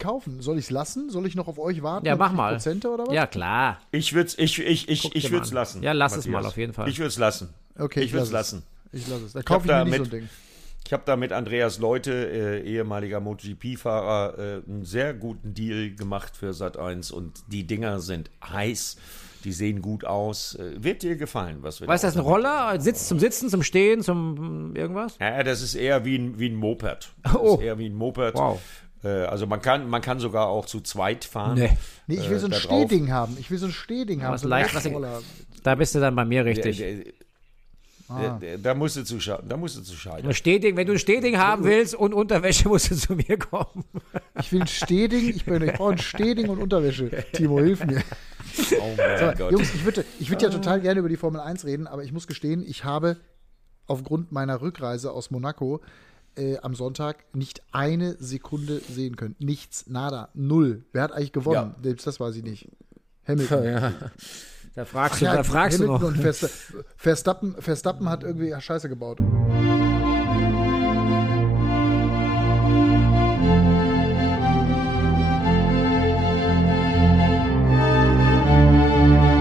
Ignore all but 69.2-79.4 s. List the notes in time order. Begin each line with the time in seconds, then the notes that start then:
69.24 A#1 A#2
69.50 D4 F4 F5
69.76 A#1 A#2
70.02 D4 F4 F5
70.27 A1 A2 C4 F4 F5
70.54 C4 F4 F5
70.80 A1 A2
71.05 C4 F4 F5
71.32 A#1 A#2
71.58 D4 F4 F5
71.84 A#1 A#2
72.10 D4 F4 F5
72.35 A#1 A#2
72.61 D4 F4 F5
72.85 A#1 A#2
73.12 D4 F4 F5
73.37 F1 F2 C4 A4 F5
73.64 C4 A4 F5
73.88 F1 F2
74.14 C4 A4 F5
74.39 E1 E2 C4 G4 G5
74.64 C4 G4 G5
74.90 E1 E2
75.15 C4 G4 G5
75.41 F1 F2 C4 A4 F5
75.66 C4 A4 F5
75.91 F1 F2
76.15 C4 A4 F5
76.42 F1 F2
76.65 C4 A4 F5
76.92 F1 F2
77.16 C4 A4 F5
77.42 C2 C3
77.67 D#4 A4 A5
77.93 C2 C3
78.19 D#4 A4 A5
78.43 D2 D3 D4 A4 F#5
78.69 D4 A4 F#5
78.94 D2 D3
79.19 D4 A4 F#5